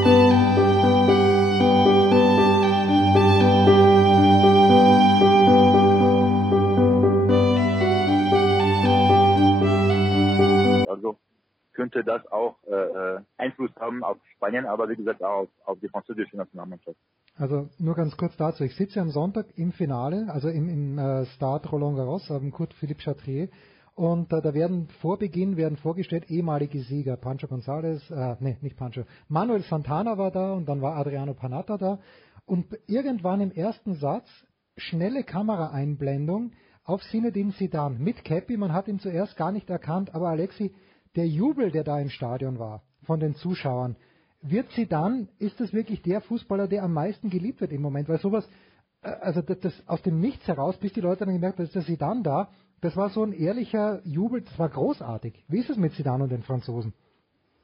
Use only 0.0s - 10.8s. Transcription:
<<
  \new Staff \with { instrumentName = "Violin" } { \time 7/4 \key g \major \tempo 4 = 116 a''8 g''4. fis''4 g''4 a''4 g''8 g''8 a''8 g''8~ | g''1. r4 | d''8 e''8 fis''8 g''8 fis''8 a''8 g''4 g''8 e''8 fis''2 | }
  \new Staff \with { instrumentName = "Grand piano" } { \time 7/4 \key g \major b4 g'8 b8 g'4 b8 g'8 b8 g'4 d'8 g'8 b8 | g'4 d'8 g'8 b4 g'8 b8 g'8 b4 g'8 b8 g'8 | b4 fis'8 d'8 g'4 b8 g'8 d'8 g'4 d'8 g'8 b8 | }
  \new Staff \with { instrumentName = "Cello" } { \clef bass \time 7/4 \key g \major g,1.~ g,4~ | g,1.~ g,4 | g,1.~ g,4 | }
>>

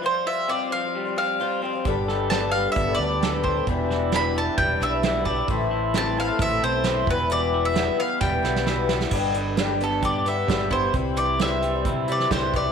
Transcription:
<<
  \new Staff \with { instrumentName = "Mandolin" } { \time 4/4 \key g \mixolydian \tempo 4 = 132 c''8 e''8 d''8 f''4 f''4 r8 | r4 a''8 f''8 e''8 d''4 c''8 | r4 b''8 a''8 g''8 e''4 d''8 | r4 a''8 f''8 e''8 c''4 b'8 |
d''8. e''8. f''8 g''4. r8 | r4. a'8 d''8 e''4 <e' c''>8 | r8 d''8 e''4. d''8 c''8 d''8 | }
  \new Staff \with { instrumentName = "Accordion" } { \time 4/4 \key g \mixolydian r1 | <d' g' a' b'>1 | <d' e' g' b'>1 | <c' e' a' c''>2.~ <c' e' a' c''>8 <b e' g' b'>8~ |
<b e' g' b'>1 | <b d' g' b'>1 | <c' e' g' c''>1 | }
  \new Staff \with { instrumentName = "Clean electric guitar" } { \time 4/4 \key g \mixolydian f8 f'8 c'8 f8 g8 c'8 f'8 c'8 | g8 a'8 d'8 g8 b8 d'8 a'8 d'8 | e,8 e'8 d'8 e8 g8 d'8 e'8 d'8 | a,8 e'8 c'8 e8 a8 c'8 e'8 e,8 |
e,8 e'8 b8 e8 g8 b8 e'8 b8 | g,8 d8 g8 b8 g'8 b8 g8 b8 | c8 e8 e8 g8 e'8 g8 e8 g8 | }
  \new Staff \with { instrumentName = "Twelve-string acoustic guitar" } { \time 4/4 \key g \mixolydian <f g c' f'>4 <f g c' f'>8 <f g c' f'>16 <g c' f'>8 <g c' f'>16 <f g c' f'>8 <f g c' f'>8 <f g c' f'>16 <g c' f'>16 | <g b d' a'>4 <g b d' a'>8 <g b d' a'>16 <b d' a'>8 <b d' a'>16 <g b d' a'>16 <b d' a'>16 <g b d' a'>8 <g b d' a'>16 <b d' a'>16 | <e, b, e g d' e'>4 <e, b, e g d' e'>8 <e g d' e'>8. <e g d' e'>16 <e g d' e'>16 <e g d' e'>16 <e, b, e g d' e'>8 <e g d' e'>16 <e g d' e'>16 | <a, e a c' e'>4 <a, e a c' e'>8 <e a c' e'>16 <a c' e'>8 <a c' e'>16 <e a c' e'>16 <a c' e'>16 <a, e a c' e'>8 <e g b e'>16 <e g b e'>16 |
<e, b, e g b e'>4 <e, b, e g b e'>8 <e g b e'>8. <e g b e'>16 <e g b e'>16 <e g b e'>16 <e, b, e g b e'>8 <e g b e'>16 <e g b e'>16 | <g, d g b d' g'>8 <g b d' g'>8 <g, d g b d' g'>8 <g b d' g'>16 <g b d' g'>8. <g b d' g'>8 <g, d g b d' g'>8 <g b d' g'>16 <g b d' g'>16 | <c e g c' e'>8 <e g c' e'>8 <c e g c' e'>8 <e g c' e'>16 <g c' e'>8. <e g c' e'>8 <c e g c' e'>8 <e g c' e'>16 <c' e'>16 | }
  \new Staff \with { instrumentName = "Picked electric bass" } { \clef bass \time 4/4 \key g \mixolydian r1 | g,,2 g,,8 d,4. | e,,2 e,,8 b,,4. | a,,2 a,,8 b,,4 e,,8~ |
e,,4. r8 e,,8 b,,4. | g,,2 g,4 g,,4 | c,2 c4 c,4 | }
  \new DrumStaff \with { instrumentName = "Drums" } \drummode { \time 4/4 r4 r4 r4 r4 | <hh bd>8 sn8 <hh sn>4 <hh bd>4 <hh sn>8 bd8 | <hh bd>8 sn8 <hh sn>4 <hh bd>8 sn8 <hh sn>8 bd8 | <hh bd>4 <hh sn>4 <hh bd>4 <hh sn>8 bd8 |
hh4 <hh sn>4 <bd sn>8 sn16 sn16 sn8 sn16 sn16 | <cymc bd>8 hh8 <hh sn>8 hh8 <hh bd>8 hh8 <hh bd sn>8 <hh bd>8 | <hh bd>8 hh8 <hh sn>8 hh8 <hh bd>8 hh16 sn16 <hh bd sn>8 <hh bd>8 | }
>>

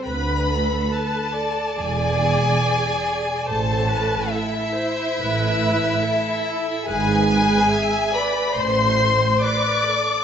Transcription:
<<
  \new Staff \with { instrumentName = "Violin section" } { \time 4/4 \key a \minor \tempo 4 = 70 b''4 a''4 gis''2 | a''4 e''2. | gis''4. b''8 c'''4 d'''4 | }
  \new Staff \with { instrumentName = "Viola section" } { \time 4/4 \key a \minor b'8 a'8 b'8 d''2~ d''8 | c''8 b'8 a'8 c''8 b'4 a'4 | b'8 b'8 e''8 d''8 c''4 b'8 a'8 | }
  \new Staff \with { instrumentName = "Violin section" } { \time 4/4 \key a \minor b'4 a'4 gis'2 | a'4 e'2. | gis'4. b'8 c''4 d''4 | }
  \new Staff \with { instrumentName = "Cello section" } { \clef bass \time 4/4 \key a \minor d,4 r4 e,4 r4 | a,4 r4 a,4 r4 | gis,4 r4 a,4 r4 | }
  \new Staff \with { instrumentName = "Double bass section" } { \clef bass \time 4/4 \key a \minor d,4 r4 e,,4 r4 | a,,4 r4 a,,4 r4 | gis,,4 r4 a,,4 r4 | }
>>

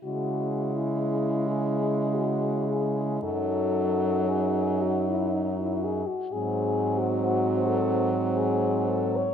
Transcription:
<<
  \new Staff \with { instrumentName = "French horn" } { \time 3/4 \key cis \minor \tempo 4 = 57 \tuplet 3/2 { fis'4 e'8~ e'8 gis'4 } fis'8 gis'8 | a'4 gis'8 fis'16 e'16 dis'16 e'16 gis'16 fis'16 | \tuplet 3/2 { gis'4 fis'8~ fis'8 a'8 r8 } gis'8 a'16 cis''16 | }
  \new Staff \with { instrumentName = "French horn" } { \time 3/4 \key cis \minor e'2. | dis'2~ dis'8. r16 | bis2. | }
  \new Staff \with { instrumentName = "French horn" } { \clef bass \time 3/4 \key cis \minor gis2. | fis2~ fis8. r16 | fis2. | }
  \new Staff \with { instrumentName = "French horn" } { \clef bass \time 3/4 \key cis \minor cis2. | fis,2~ fis,8. r16 | gis,2. | }
>>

